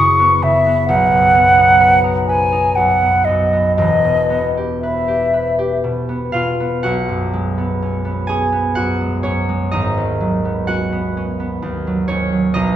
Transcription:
Already playing: harp F#1 F#2 C#3 B3 E4 G#4, flute C#6
0.19 harp B3
0.42 harp C#3, flute E5
0.66 harp B3
0.88 harp B1, flute F#5
1.12 harp F#2
1.34 harp B3
1.58 harp D#4
1.80 harp B4
2.04 harp D#4
2.27 harp B4, flute G#5
2.52 harp D#4
2.76 harp F#2, flute F#5
3.02 harp B3
3.25 harp F#2, flute D#5
3.53 harp B3
3.76 harp E1 E2, flute D#5
4.04 harp B2
4.30 harp B3
4.57 harp G4
4.80 harp B4, flute E5
5.08 harp G4
5.33 harp B4
5.59 harp G4
5.84 harp B2
6.09 harp B3
6.32 harp B2 F4 F5
6.60 harp B3
6.83 harp B1 F#4 F#5
7.09 harp F#2
7.33 harp G#3
7.58 harp B3
7.82 harp C#4
8.05 harp B3
8.27 harp C#4 G#4 G#5
8.52 harp B3
8.75 harp F#2 F#4 F#5
9.01 harp G#3
9.23 harp F#2 C#4 C#5
9.49 harp G#3
9.71 harp G#1 D#4 D#5
9.98 harp D#2
10.20 harp F#3
10.45 harp B3
10.67 harp C#4 F#4 F#5
10.92 harp B3
11.17 harp C#4
11.40 harp B3
11.62 harp D#2
11.87 harp F#3
12.08 harp D#2 C#4 C#5
12.32 harp F#3
12.54 harp B1 D#4 D#5

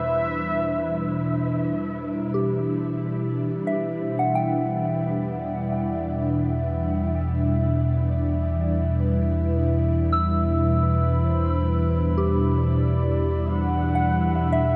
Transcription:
Already playing: sub bass E2, ambient pad B2 E3 G3 D4, synth drone E3 E4, soft synth lead E5
2.34 synth bell G4
3.55 sub bass E2, synth drone E3 E4, glass harmonica E4 E5, soft synth lead B4
3.67 synth bell E5
4.01 soft synth lead C5
4.19 synth bell F#5
4.35 synth bell G5
4.47 soft synth lead B4
5.39 soft synth lead D5
6.30 soft synth lead E5
7.20 soft synth lead E5
8.09 soft synth lead D5
9.00 soft synth lead B4
10.13 synth bell E6
10.82 soft synth lead B4, glass harmonica B5
11.24 soft synth lead C5
11.68 soft synth lead B4
12.18 synth bell G4
12.57 soft synth lead D5
13.45 soft synth lead F#5
13.95 synth bell F#5
14.35 soft synth lead E5
14.52 synth bell E5

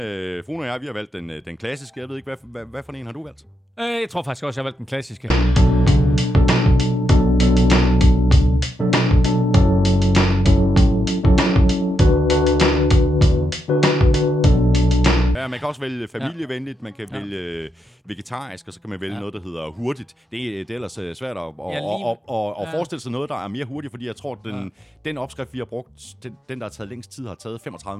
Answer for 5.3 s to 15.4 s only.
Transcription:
Already playing: fingered electric bass B1, tine electric piano B2 F#3 D4 A4
5.56 tine electric piano B2 F#3 D4 A4, kick, closed hi-hat
5.87 fingered electric bass C#2, kick, closed hi-hat
6.18 closed hi-hat
6.34 tine electric piano B2 F#3 D4 A4, kick
6.48 cross-stick, snare, closed hi-hat
6.66 kick
6.80 closed hi-hat
7.09 fingered electric bass B1, tine electric piano B2 F#3 D4 A4, kick, closed hi-hat
7.40 tine electric piano B2 F#3 D4 A4, closed hi-hat
7.57 closed hi-hat
7.70 cross-stick, snare, closed hi-hat
8.01 kick, closed hi-hat
8.31 fingered electric bass C#2, kick, closed hi-hat
8.62 closed hi-hat
8.79 tine electric piano B2 F#3 D4 A4
8.93 cross-stick, snare, closed hi-hat
9.11 kick
9.24 tine electric piano B2 F#3 D4 A4, closed hi-hat
9.53 fingered electric bass F#1, tine electric piano F#3 C#4 E4 A4, kick, closed hi-hat
9.85 closed hi-hat
10.02 closed hi-hat
10.15 cross-stick, snare, closed hi-hat
10.45 tine electric piano F#3 C#4 E4 A4, kick, closed hi-hat
10.76 fingered electric bass A1, kick, closed hi-hat
11.07 closed hi-hat
11.23 tine electric piano F#3 C#4 E4 A4, kick
11.38 cross-stick, snare, closed hi-hat
11.56 kick
11.69 closed hi-hat
11.99 fingered electric bass D2, tine electric piano D3 D4 F#4 B4, kick, closed hi-hat
12.29 tine electric piano D3 D4 F#4 B4, closed hi-hat
12.47 closed hi-hat
12.60 cross-stick, snare, closed hi-hat
12.90 kick, closed hi-hat
13.21 fingered electric bass E2, kick, closed hi-hat
13.52 closed hi-hat
13.68 tine electric piano D3 D4 F#4 B4
13.83 cross-stick, snare, closed hi-hat
14.01 kick
14.13 tine electric piano D3 D4 F#4 B4, closed hi-hat
14.43 fingered electric bass B1, tine electric piano B2 F#3 D4 A4, kick, closed hi-hat
14.75 closed hi-hat
14.91 closed hi-hat
15.04 cross-stick, snare, closed hi-hat

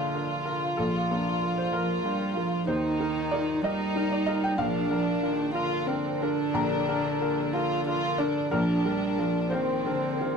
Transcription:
Already playing: felt piano A#1 D4 F4 A#4 D#5 F5, cello D3, harp A#3 D6, violin section F4
0.13 felt piano D4 A#4, harp D5
0.45 felt piano F4 A#4
0.77 felt piano A#1 A4, cello F3
0.94 harp D5
1.11 felt piano A#3 D4
1.42 felt piano F4 A#4, harp F5
1.58 felt piano C5
1.73 cello F3, felt piano F4 A#4, harp A#4
1.89 harp D5
2.04 cello G3, felt piano D4 A#4, harp D5
2.20 harp A#4
2.35 cello F3, felt piano F4 A#4, harp A#5
2.67 felt piano D#2 C5, cello D#3, harp D#4, violin section D#4
2.84 harp A#4
3.00 felt piano D#4 A#4
3.16 harp D#4
3.31 felt piano F4 A#4 D5
3.62 cello G3, violin section D#4, harp D#4, felt piano F4 A#4 D#5
3.79 harp A#4
3.95 felt piano D#4 A#4, harp A#4
4.11 harp D#4, felt piano D5
4.26 felt piano F4 A#4 D#5, harp F5
4.44 felt piano G5
4.57 felt piano A#1 F5, cello F3, violin section D4, harp A#4
4.75 harp D5
4.90 cello F3, felt piano D4 A#4
5.07 harp A#4
5.22 cello D#3, felt piano F4 A#4, harp F5
5.54 cello D3, violin section F4, felt piano F4 A#4, harp A#4
5.72 harp D5
5.88 violin section C4, felt piano D4 A#4, harp D5
6.05 harp A#4
6.21 violin section D4, felt piano F4 A#4, harp A#5
6.54 felt piano A#1 A#5, harp A#4
6.72 harp D5
6.88 felt piano D4 A#4
7.05 harp A#4
7.21 felt piano F4 A#4, harp F5
7.53 felt piano F4 A#4, violin section F4, harp A#4
7.70 harp D6
7.86 felt piano D4 A#4, violin section F4
8.03 harp A#4
8.18 violin section D4, felt piano F4 A#4 D5, harp A#5
8.51 felt piano A#1 A#4, cello F3, violin section D4, harp A#4
8.85 cello G3, felt piano D4 A#4
9.02 harp A#4
9.18 cello F3, felt piano F4 A#4, harp F5
9.50 cello D#3, violin section C4, felt piano F4 A#4 C5, harp A#4
9.85 cello D3, felt piano D4 A#4
10.02 harp A#4
10.19 cello D#3, felt piano F4 A#4, harp A#5

